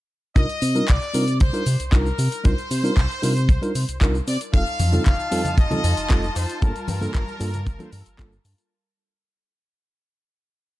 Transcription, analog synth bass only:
0.36 C2
0.62 C3
0.90 C2
1.14 C3
1.41 C2
1.66 C3
1.80 C2
1.92 C2
2.19 C3
2.45 C2
2.71 C3
2.97 C2
3.23 C3
3.49 C2
3.75 C3
3.89 C2
4.01 C2
4.27 C3
4.54 F1
4.80 F2
5.07 F1
5.32 F2
5.58 F1
5.84 F2
5.97 F1
6.11 F1
6.36 F2
6.62 G1
6.88 G2
7.15 G1
7.40 G2
7.67 G1
7.93 G2
8.06 G1
8.19 G1
8.45 G2

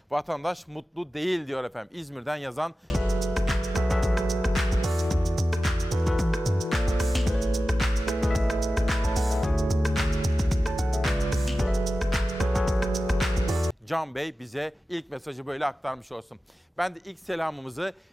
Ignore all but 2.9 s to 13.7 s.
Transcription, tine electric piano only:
2.94 F#3 F#4 G#4 A4 B4 E5
3.75 F#3 F#4 G#4 A4 B4 E5
3.90 F#3 F#4 G#4 A4 B4 E5
4.83 E3 E4 F#4 A4 D5
5.91 E3 E4 F#4 A4 B4
6.05 E3 E4 F#4 A4 B4
6.72 A#3 F4 A4 C5 D5
7.26 A3 E4 G#4 B4 C5
7.34 C#5
8.07 A3 E4 G#4 B4 E5
8.22 A3 E4 G#4 B4 D#5
8.31 E5
8.89 B5
9.04 C#5 A5
9.16 A4 F#5
9.31 G#4 E5
9.42 D3 A3 E4 F#4 G#4 C#5
10.67 C#5 A5
10.79 A4 F#5
10.93 G#4 E5
11.04 C#3 G#3 F4 B4 D5
11.58 F#3 F#4 G#4 A4 B4 D5
11.67 E5
12.39 F#3 F#4 G#4 A4 B4 C#5
12.54 F#3 F#4 G#4 A4 B4 C#5
13.47 E3 E4 F#4 G#4 D5
13.56 A4

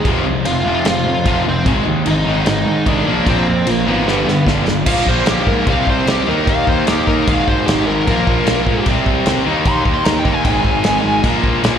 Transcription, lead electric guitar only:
0.46 F4 F5
0.87 F4 F5
1.49 C4 C5
2.08 D#4 D#5
2.48 D#4 D#5
2.87 D4 D5
3.29 C4 C5
3.70 A#3 A#4
3.87 B3 B4
4.87 F5
5.09 C5
5.28 G4
5.48 A#4
5.70 F5
5.90 C5
6.11 G4
6.29 A#4
6.50 F5
6.68 C5
6.89 G4
7.08 A#4
7.28 F5
7.48 C5
7.67 G4
7.88 A#4
8.08 A#4
9.68 C6
9.94 C6
10.05 A#5
10.19 G5
10.33 G#5
10.45 G#5

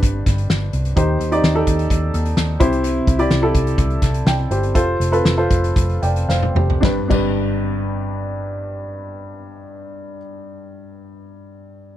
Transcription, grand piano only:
Already playing: G2 D4 G4 B4 C5
0.96 D#3 D#4 G4 C5
1.32 D#4 G4 D5
1.55 D#4 G4 A4
2.60 C3 E4 G4 C5
3.19 E4 G4 D5
3.42 E4 G4 A4
4.27 D5 G5
4.51 G4 C5
4.75 F4 A4 C5
5.12 F4 A4 B4
5.37 F4 A4 C5
6.02 D5 G5
6.29 C5 F5
6.56 G4 C5
6.81 G2 D4 G4 B4
7.08 G2 D4 G4 B4

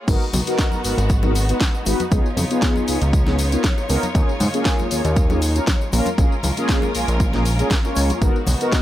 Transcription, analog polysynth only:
0.07 B3 D#4 F#4 A#4
0.46 B3 D#4 F#4 A#4
0.83 B3 D#4 F#4 A#4
1.22 B3 D#4 F#4 A#4
1.48 B3 D#4 F#4 B4
1.86 B3 D#4 F#4 B4
2.11 B3 D#4 F4 G#4
2.50 B3 D#4 F4 G#4
2.87 B3 D#4 F4 G#4
3.26 B3 D#4 F4 G#4
3.52 B3 D#4 F4 A#4
3.88 B3 D#4 F4 A#4
4.14 A#3 C#4 F4 G#4
4.53 A#3 C#4 F4 G#4
4.90 A#3 C#4 F4 G#4
5.29 A#3 C#4 F4 G#4
5.55 A#3 C#4 F4 A#4
5.92 A#3 C#4 F4 A#4
6.18 A#3 C#4 F4 G#4
6.57 A#3 C#4 F4 G#4
6.94 A#3 C#4 F4 G#4
7.33 A#3 C#4 F4 G#4
7.58 A#3 C#4 F4 G#4
7.84 A#3 C#4 F4 C#5
8.21 B3 D#4 F#4 A#4
8.60 B3 D#4 F#4 A#4

